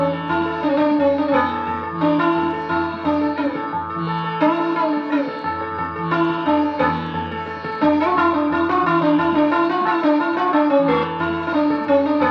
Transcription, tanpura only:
0.00 1.40 A2 medium
0.00 1.91 E3 medium
0.00 0.40 A3 medium
0.40 0.90 A3 medium
0.90 2.42 A3 medium
1.40 3.42 A2 medium
1.91 3.94 E3 medium
2.42 2.93 A3 medium
2.93 4.45 A3 medium
3.43 5.46 A2 medium
3.95 5.97 E3 medium
4.45 4.96 A3 medium
4.96 6.47 A3 medium
5.47 8.31 A2 medium
5.97 6.81 E3 medium
6.47 7.32 A3 medium
6.81 8.81 E3 medium
7.32 7.81 A3 medium
7.81 9.31 A3 medium
8.31 10.31 A2 medium
8.81 10.77 E3 medium
9.31 9.80 A3 medium
9.80 11.29 A3 medium
10.31 12.29 A2 medium
10.78 12.30 E3 medium
11.29 11.80 A3 medium
11.80 12.30 A3 medium

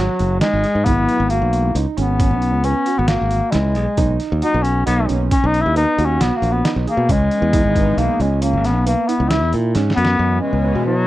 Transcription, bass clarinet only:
0.00 0.40 F#3 medium
0.40 0.86 G#3 loud
0.84 1.31 B3 loud
1.29 1.75 A#3 medium
2.00 2.66 B3 medium
2.64 2.99 C#4 loud
2.98 3.09 B3 medium
3.07 3.53 A#3 medium
3.51 4.19 G#3 medium
4.41 4.64 D#4 loud
4.63 4.85 C#4 medium
4.86 5.07 B3 medium
5.32 5.48 C#4 loud
5.46 5.63 D#4 loud
5.61 5.76 E4 loud
5.77 6.07 D#4 loud
6.05 6.23 C#4 loud
6.22 6.37 B3 medium
6.36 6.53 A#3 medium
6.52 6.73 B3 medium
6.89 7.13 A#3 medium
7.12 8.00 G#3 loud
7.98 8.22 A#3 medium
8.21 8.41 G#3 medium
8.42 8.67 A#3 medium
8.65 8.86 B3 medium
8.86 9.08 A#3 medium
9.07 9.30 B3 medium
9.29 9.52 E4 medium
9.96 10.38 B3 loud
10.41 10.83 G#3 medium
10.86 11.06 F#3 loud

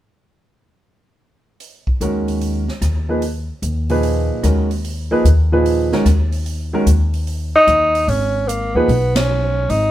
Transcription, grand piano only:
2.01 2.63 D#3 soft
2.01 2.63 G#3 soft
2.01 2.63 C#4 soft
2.01 2.64 F#4 soft
2.01 2.64 A#4 medium
3.09 3.21 F3 medium
3.09 3.21 A#3 soft
3.09 3.21 D#4 soft
3.09 3.21 G#4 soft
3.09 3.22 B4 medium
3.90 4.41 A#2 medium
3.90 4.41 F3 medium
3.90 4.42 D#4 medium
3.90 4.41 G#4 medium
3.90 4.42 B4 medium
4.43 4.68 D#3 soft
4.43 4.68 G#3 soft
4.43 4.68 C#4 soft
4.43 4.68 F#4 soft
4.43 4.68 A#4 soft
5.11 5.23 F3 medium
5.11 5.23 A#3 medium
5.11 5.24 D#4 medium
5.11 5.24 G#4 medium
5.11 5.24 B4 medium
5.52 5.90 A#2 medium
5.52 5.90 F3 medium
5.52 5.90 D#4 medium
5.52 5.90 G#4 medium
5.52 5.90 B4 medium
5.93 6.05 D#3 medium
5.93 6.05 G#3 medium
5.93 6.05 C#4 medium
5.93 6.05 F#4 medium
5.93 6.05 A#4 medium
6.73 6.85 D#3 medium
6.73 6.85 G#3 medium
6.73 6.86 C#4 medium
6.73 6.86 F#4 medium
6.73 6.86 A#4 medium
8.75 8.87 F3 medium
8.75 8.88 A#3 medium
8.75 8.88 D#4 medium
8.75 8.88 G#4 medium
8.75 8.88 B4 medium

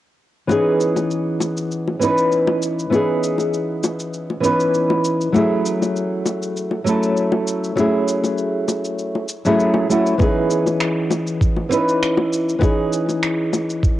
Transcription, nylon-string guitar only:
0.47 1.97 E3 medium
0.47 1.97 B3 medium
0.47 1.98 C#4 medium
0.47 1.98 D#4 medium
0.51 1.99 G#4 medium
1.99 2.88 E3 medium
1.99 2.89 B3 medium
1.99 2.89 C#4 medium
1.99 2.90 D#4 medium
2.03 2.90 B4 medium
2.90 4.39 E3 medium
2.90 4.40 B3 medium
2.90 4.41 C#4 medium
2.90 4.41 D#4 medium
2.95 4.42 G#4 medium
4.40 5.30 E3 medium
4.40 5.31 B3 medium
4.40 5.31 C#4 medium
4.40 5.32 D#4 medium
4.45 5.32 B4 medium
5.32 6.82 F#3 medium
5.32 6.82 A3 medium
5.32 6.83 C#4 medium
5.32 6.83 E4 medium
5.32 6.84 G#4 medium
6.84 7.73 F#3 medium
6.84 7.73 A3 medium
6.84 7.74 C#4 medium
6.84 7.75 E4 medium
6.89 7.75 A4 medium
7.75 9.25 F#3 medium
7.75 9.25 A3 medium
7.75 9.26 C#4 medium
7.75 9.26 E4 medium
7.80 9.27 G#4 medium
9.45 9.86 F#3 medium
9.45 9.86 A3 medium
9.45 9.86 C#4 medium
9.45 9.87 E4 medium
9.45 9.87 G#4 medium
9.89 10.16 F#3 medium
9.89 10.17 A3 medium
9.89 10.17 C#4 medium
9.89 10.17 E4 medium
9.89 10.17 F#4 medium
10.18 11.67 E3 medium
10.18 11.68 B3 medium
10.18 11.68 C#4 medium
10.18 11.68 D#4 medium
10.22 11.69 G#4 medium
11.69 12.58 E3 medium
11.69 11.72 B3 medium
11.69 12.59 C#4 medium
11.69 12.59 D#4 medium
11.73 12.60 B4 medium
12.59 13.99 E3 medium
12.59 12.62 B3 medium
12.59 13.99 C#4 medium
12.59 13.99 D#4 medium
12.63 13.99 G#4 medium

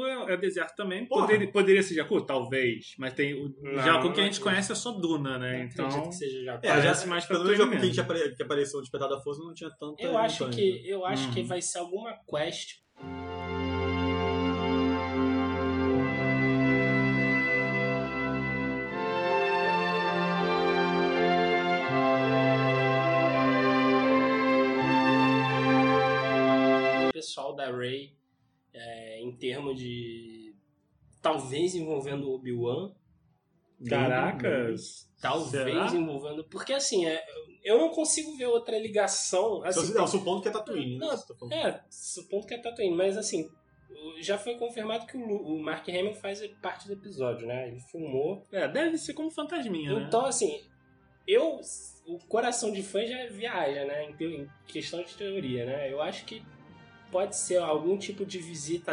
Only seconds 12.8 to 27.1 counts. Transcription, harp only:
13.02 15.97 F3 soft
13.27 14.24 G4 soft
13.52 14.00 A4 soft
13.76 15.20 F4 soft
14.01 14.96 A4 soft
14.49 15.97 A3 soft
14.73 15.68 G4 soft
14.97 15.44 A4 soft
15.45 15.96 A4 soft
15.69 16.41 G4 soft
15.93 18.94 C3 soft
16.18 17.14 E4 soft
16.42 16.90 G4 soft
16.67 18.14 B3 soft
16.91 17.88 G4 soft
17.15 17.63 E4 soft
17.40 21.30 G3 soft
17.64 18.64 E4 soft
17.89 18.38 G4 soft
18.15 18.94 B3 soft
18.39 19.39 G4 soft
18.65 18.94 E4 soft
18.90 21.89 F3 soft
19.16 20.13 F4 soft
19.90 20.87 G4 soft
20.39 24.29 C4 soft
20.64 21.61 F4 soft
20.89 21.36 G4 soft
21.62 21.90 F4 soft
21.87 24.79 C3 soft
22.35 22.83 E4 soft
22.60 24.04 G4 soft
22.84 23.80 E4 soft
23.33 26.25 G3 soft
23.81 24.29 E4 soft
24.30 25.28 E4 soft
24.55 24.83 B3 soft
24.80 27.11 C3 soft
25.05 26.00 C4 soft
25.29 25.76 E4 soft
25.53 26.99 G4 soft
25.77 26.74 E4 soft
26.27 27.11 G3 soft

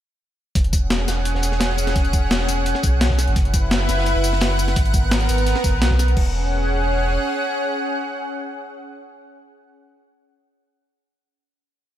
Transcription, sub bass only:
0.55 1.07 E1 loud
1.08 1.33 E1 medium
1.35 1.94 E1 medium
1.96 2.47 E1 loud
2.48 2.74 E1 medium
2.84 3.26 B1 medium
3.28 3.36 G#1 medium
3.36 3.87 F#1 loud
3.89 4.14 F#1 medium
4.15 4.75 F#1 medium
4.76 5.28 G#1 loud
5.29 5.54 G#1 medium
5.64 5.75 F#1 medium
5.73 6.16 B1 loud
6.17 7.18 E1 medium

